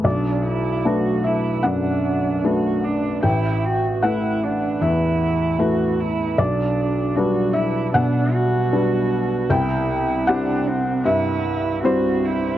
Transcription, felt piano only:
\new Staff \with { instrumentName = "Felt piano" } { \time 4/4 \key b \phrygian \tempo 4 = 76 << { d''4. e''8 fis''2 | g''4 fis''4 e''4 r4 | d''4. e''8 fis''2 | g''4 fis''4 e''4 c''4 | } \\ { b,,4 <a d' b'>4 fis,4 <a d' b'>4 | a,,4 <a e' b'>4 e,4 <a e' b'>4 | b,,4 <g d' b'>4 b,4 <g d' b'>4 | c,4 <c' e' g'>4 g,4 <g c' e'>4 | } >> }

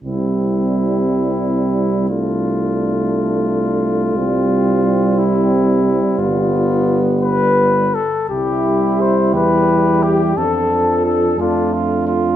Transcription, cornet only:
\new Staff \with { instrumentName = "Cornet" } { \time 6/8 \key c \major \tempo 4. = 59 e'2. | f'2.~ | f'4. e'4. | f'4. b'4 a'8 |
g'4 c''8 b'4 g'8 | a'4 a'8 f'8 r4 | }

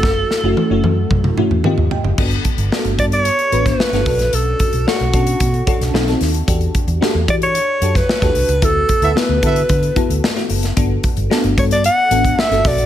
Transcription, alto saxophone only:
\new Staff \with { instrumentName = "Alto saxophone" } { \time 4/4 \key g \lydian \tempo 4 = 112 a'2. r4 | r4. d''16 cis''4 b'4~ b'16 | a'4 fis'2 r4 | r4. d''16 cis''4 b'4~ b'16 |
a'4 b'2 r4 | r4. cis''16 d''16 fis''4 e''8 d''8 | }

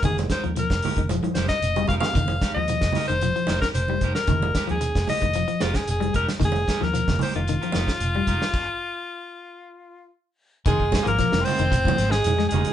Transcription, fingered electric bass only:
\new Staff \with { instrumentName = "Fingered electric bass" } { \clef bass \time 4/4 \key f \minor \tempo 4 = 113 f,,8 r16 ees,8 f,,16 r16 f,,8 r16 f,,16 r16 f,,8 f,,16 r16 | f,,8 r16 ees,8 f,,16 r16 f,,8 r16 f,,16 r16 f,,8 f,,16 r16 | f,,8 r16 ees,8 f,,16 r16 f,,8 r16 f,,16 r16 f,,8 f,,16 r16 | f,,8 r16 ees,8 f,,16 r16 f,,8 r16 f,,16 r16 f,,8 f,,16 r16 |
r1 | f,,8. aes,,16 r16 f,,16 r16 f,,8. aes,,8 f,8 f,,16 r16 | }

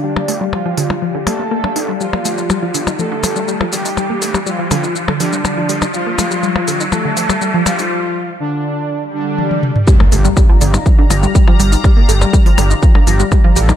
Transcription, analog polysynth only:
\new Staff \with { instrumentName = "Analog polysynth" } { \time 4/4 \key g \minor \tempo 4 = 122 <d d'>4 <f f'>4. <a a'>4. | <f f'>2 <a a'>4. <g g'>8~ | <g g'>4 <f f'>4. <d d'>4. | <f f'>2 <a a'>4. <f f'>8~ |
<f f'>4 <d d'>4. <d d'>4. | r1 | r1 | }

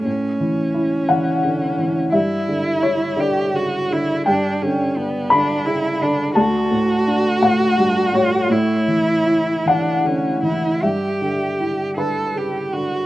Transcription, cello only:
\new Staff \with { instrumentName = "Cello" } { \time 6/8 \key e \dorian \tempo 4. = 56 cis'2. | e'4. g'8 fis'8 e'8 | d'8 cis'8 b8 d'8 e'8 d'8 | fis'2. |
e'4. d'8 cis'8 e'8 | g'4. a'8 g'8 fis'8 | }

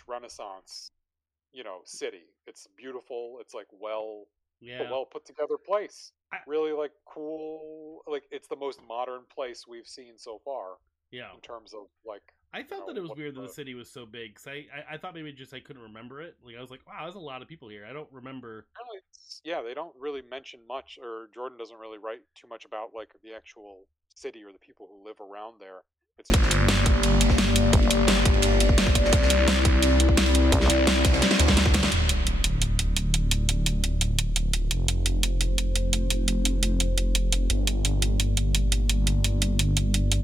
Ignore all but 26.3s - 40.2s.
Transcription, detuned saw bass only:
\new Staff \with { instrumentName = "Detuned saw bass" } { \clef bass \time 4/4 \key d \minor \tempo 4 = 172 g,,1 | r8 g,,4. g,,4 g,,4 | c,1 | r8 c,4. r8 d,4. |
d,,1~ | d,,1 | f,,1~ | f,,1 |
g,,1~ | g,,1 | }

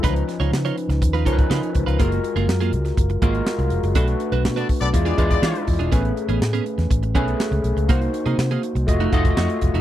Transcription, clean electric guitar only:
\new Staff \with { instrumentName = "Clean electric guitar" } { \time 4/4 \key a \phrygian \tempo 4 = 122 <ees' f' ces''>8 r16 <ees' f' des''>16 r16 <ees' f' des''>8 r8 <ees' f' ces''>16 <ees' f' des''>8 <ees' f' ces''>8 r16 <ees' f' ces''>16 | <bes f' aes'>8 r16 <bes f' aes'>16 r16 <bes f' aes'>8 r8. <bes f' aes'>8 r4 | <d' fis' a'>8 r16 <d' fis' b'>16 r16 <d' fis' b'>8 r8 <d' f' gis'>16 <d' f' b'>8 <d' f' gis'>8 r16 <d' f' gis'>16 | <b cis' gis'>8 r16 <b cis' gis'>16 r16 <b cis' gis'>8 r8. <b cis' gis'>8 r4 |
<bes ees' ges'>8 r16 <bes ees' aes'>16 r16 <bes ees' aes'>8 r8 <a ees' ges'>16 <a ees' a'>8 <a ees' ges'>8 r16 <a ees' ges'>16 | }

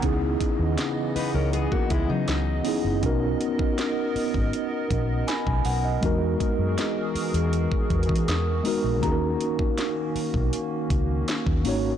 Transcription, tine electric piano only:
\new Staff \with { instrumentName = "Tine electric piano" } { \time 4/4 \key cis \dorian \tempo 4 = 80 << { fis''16 r2. r8. | r2. b''16 gis''16 fis''16 dis''16~ | dis''16 r2. r8. | r1 | } \\ { <b cis' dis' e' gis'>4. r2 <b cis' dis' e' gis'>8 | <b cis' dis' fis' ais'>4. r2 r8 | <gis b dis' fis' ais'>4. r2 <gis b dis' fis' ais'>8 | <ais cis' dis' fis' gis' ais'>4. r2 <ais cis' dis' fis' cis''>8 | } >> }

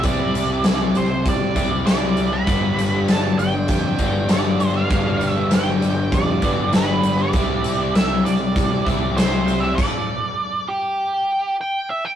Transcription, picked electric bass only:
\new Staff \with { instrumentName = "Picked electric bass" } { \clef bass \time 4/4 \key c \lydian \tempo 4 = 99 c,8 c,8 c,8 c,8 a,8 c,8 c,8 c,8 | g,,8 g,,8 g,,8 g,,8 f,8 g,,8 g,,8 g,,8 | g,,8 g,,8 g,,8 g,,8 f,8 g,,8 g,,8 g,,8 | c,8 c,8 c,8 c,8 a,8 c,8 c,8 c,8 |
r1 | }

